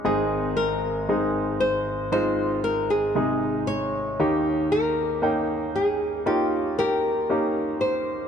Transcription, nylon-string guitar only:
\new Staff \with { instrumentName = "Nylon-string guitar" } { \time 4/4 \key aes \major \tempo 4 = 58 aes'8 bes'4 c''8 c''8 bes'16 aes'8. des''8~ | des''8 bes'4 aes'8 g'8 <g' bes'>4 c''8 | }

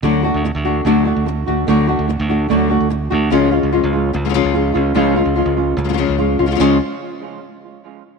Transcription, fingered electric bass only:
\new Staff \with { instrumentName = "Fingered electric bass" } { \clef bass \time 4/4 \tempo 4 = 146 d,8. d,8 d,8. d,8. d,8. d,8 | d,8. d,8 d,8. d,8. d,8. d,8 | cis,8. cis,8 cis,8. cis,8. cis,8. cis,8 | cis,8. cis,8 cis,8. cis,8. cis,8. cis,8 |
cis,8 r2. r8 | }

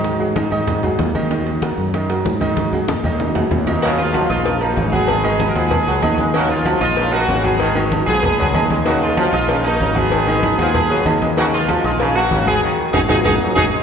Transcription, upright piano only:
\new Staff \with { instrumentName = "Upright piano" } { \time 4/4 \key ees \minor \tempo 4 = 191 <ees ees' ees''>8 <ges ges' aes'>8 <ees ees' ees''>8 <ees ees' ees''>4 <ges ges' aes'>4 <ees ees' ees''>8 | <ees ees' ees''>4 <ges ges' bes'>4 <ees ees' ees''>8 <ges ges' bes'>4 <ees ees' ees''>8~ | <ees ees' ees''>8 <ges ges' aes'>8 <ees ees' ees''>8 <ees ees' ees''>4 <ges ges' aes'>4 <ees ees' ees''>8 | <ees ees' ees''>4 <ges ges' ges''>8 <ees' ees'' ees'''>4 <bes bes' bes''>4 <ges ges' ges''>8~ |
<ges ges' ges''>8 <ees ees' ees''>4 <aes aes' ges''>4 <aes aes' aes''>8 <ees ees' ees''>4 | <ees ees' ees''>4 <ges ges' ges''>8 <ees' ees'' ees'''>4 <bes bes' bes''>4 <ges ges' ges''>8~ | <ges ges' ges''>8 <ees ees' ees''>4 <aes aes' ges''>4 <aes aes' aes''>8 <ees ees' ees''>4 | <ees ees' ees''>4 <ges ges' ges''>8 <ees' ees'' ees'''>4 <bes bes' bes''>4 <ges ges' ges''>8~ |
<ges ges' ges''>8 <ees ees' ees''>4 <aes aes' ges''>4 <aes aes' aes''>8 <ees ees' ees''>4 | <ees ees' ees''>4 <ges ges' ges''>8 <ees' ees'' ees'''>4 <bes bes' bes''>4 <ges ges' ges''>8 | r4 <ees' ges' aes'>8 <ees' ges' aes'>8 <ees' ges' aes'>8 r8 <ees' ges' aes'>8 r8 | }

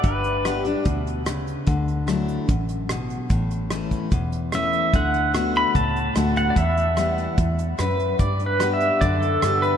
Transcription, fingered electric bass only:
\new Staff \with { instrumentName = "Fingered electric bass" } { \clef bass \time 4/4 \key d \major \tempo 4 = 147 g,,2 d,2 | d,2 a,,2 | a,,2 e,,2 | d,2 cis,4 d,4 |
e,2 e,4 fis,4 | g,2 fis,4 g,4 | }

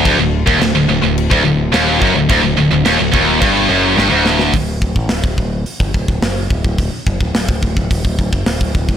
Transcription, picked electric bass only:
\new Staff \with { instrumentName = "Picked electric bass" } { \clef bass \time 4/4 \tempo 4 = 107 d,,16 d,,8 ees,,16 d,,16 d,,16 d,,16 d,,8 d,,16 d,,8 ees,,8 fis,,16 d,,16 | d,,16 d,,16 d,,16 d,,16 ees,,16 d,,16 ees,,8 g,,8 fis,,8 g,,16 d,,8. | d,,8 d,,16 a,,16 d,,16 d,,16 d,,8 r16 g,,16 d,,16 d,,16 fis,,8 d,,16 d,,16 | d,,16 r16 fis,,16 d,,16 d,,16 d,,16 d,,16 d,,16 ees,,16 d,,16 d,,16 fis,,16 d,,16 d,,16 d,,16 d,,16 | }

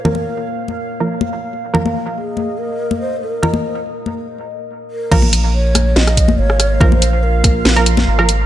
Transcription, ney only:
\new Staff \with { instrumentName = "Ney" } { \time 4/4 \key bes \minor \tempo 4 = 142 bes'4 r2. | r4 aes'4 bes'4 c''8 bes'8~ | bes'4 r2 r8 bes'8~ | bes'8 r8 des''4 ees''4 des''4 |
c''4 bes'2~ bes'8 r8 | }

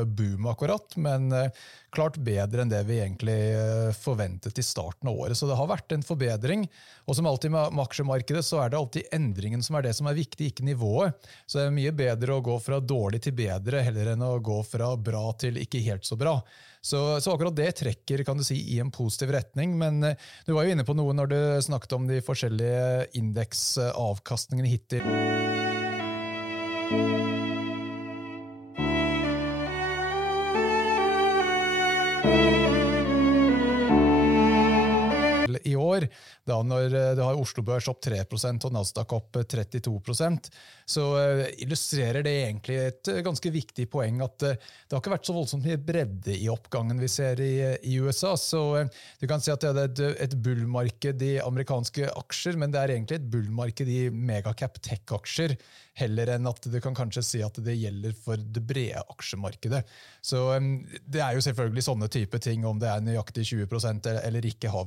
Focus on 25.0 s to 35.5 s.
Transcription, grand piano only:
\new Staff \with { instrumentName = "Grand piano" } { \time 4/4 \key d \major \tempo 4 = 70 <a, a d' a'>2 <a, a cis' a'>2 | d,2 <a fis' a'>2 | <cis, a e' a'>2 <d, a d' fis'>2 | }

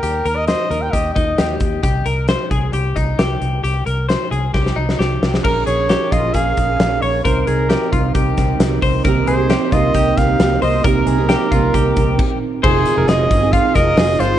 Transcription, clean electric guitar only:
\new Staff \with { instrumentName = "Clean electric guitar" } { \time 4/4 \key c \phrygian \tempo 4 = 133 g'8 bes'8 c''8 bes'8 g'8 ees'8 g'4 | g'8 bes'8 c''8 aes'8 g'8 ees'8 g'4 | g'8 bes'8 c''8 aes'8 g'8 ees'8 g'4 | \key f \minor bes'8 aes'8 g'8 f'8 aes'4. des''8 |
bes'8 aes'8 g'8 f'8 g'4. c''8 | bes'8 aes'8 g'8 f'8 g'4. c''8 | bes'8 aes'8 g'8 f'8 g'4. r8 | c''8. bes'16 aes'4 f'8 bes'8 aes'8 f'8 | }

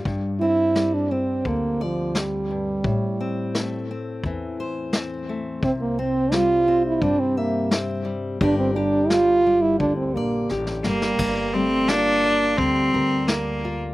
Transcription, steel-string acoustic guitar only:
\new Staff \with { instrumentName = "Steel-string acoustic guitar" } { \time 4/4 \key g \dorian \tempo 4 = 86 << { g8 c'4 c'4 d''4. | r8 c'4 c'4 c''8 c'4~ | c'8 c'4 c'4 e''8 c'4 | <g g' bes' d''>8 g'4 g4 d''8 g'4 |
r4 f'8 d''4 bes'8 d''8 f'8 | } \\ { g,4 g4 d4. g,8 | a,4 a4 e4. a8 | c4 g4 g4. g8 | g,4 g8 r8 d4. g8 |
g,8 g4. d2 | } >> }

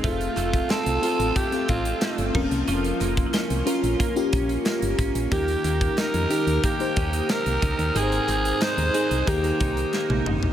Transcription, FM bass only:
\new Staff \with { instrumentName = "FM bass" } { \clef bass \time 4/4 \key ees \mixolydian \tempo 4 = 91 f,,8 f,,8 r16 c,16 r16 a,,16 r8 a,,8 r16 g,,16 f,,16 c,16 | f,,8 f,,8 r16 c,16 r16 bes,,16 r8 bes,,8 r16 g,,16 aes,,16 bes,,16 | ees,8 ees,8 r16 f,16 r16 ees,16 r8 ees,8 r16 c,16 des,16 ees,16 | aes,,8 aes,,8 r16 ees,16 r16 c,16 ees,8 c,8 r16 bes,,16 aes,,16 bes,,16 | }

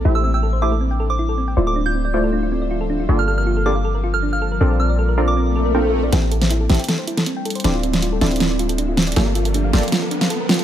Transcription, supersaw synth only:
\new Staff \with { instrumentName = "Supersaw synth" } { \time 4/4 \key d \minor \tempo 4 = 158 <a e' g' c'' e''>4. <a e' g' c'' e''>16 r2 r16 | <a e' f' c'' d''>4. <a e' f' c'' d''>2~ <a e' f' c'' d''>8 | <bes f' g' a' d''>4. <bes f' g' a' d''>16 r2 r16 | <c' f' a' bes' d''>4. <c' f' a' bes' d''>4. <c' f' a' bes' g''>4 |
<c' e' g' a' e''>4. <c' e' g' a' e''>16 r2 r16 | <c' e' f' a' d''>4. <c' e' f' a' d''>2~ <c' e' f' a' d''>8 | <bes f' g' a' d''>4. <bes f' g' a' d''>16 r2 r16 | }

